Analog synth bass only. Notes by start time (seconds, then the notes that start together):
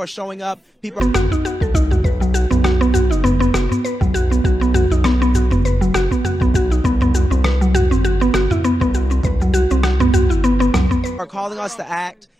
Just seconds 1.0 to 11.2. Already playing: G1
1.15 G1
1.61 C2
2.04 B1
2.51 B1
3.11 F#1
3.54 F#1
4.01 B1
4.44 B1
4.91 B1
5.51 F#1
5.95 F#1
6.41 B1
6.84 C2
7.31 C2
7.91 G1
8.34 G1
8.81 C2
9.24 C2
9.71 C2
10.31 G1
10.74 C2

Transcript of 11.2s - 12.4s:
are calling us to act.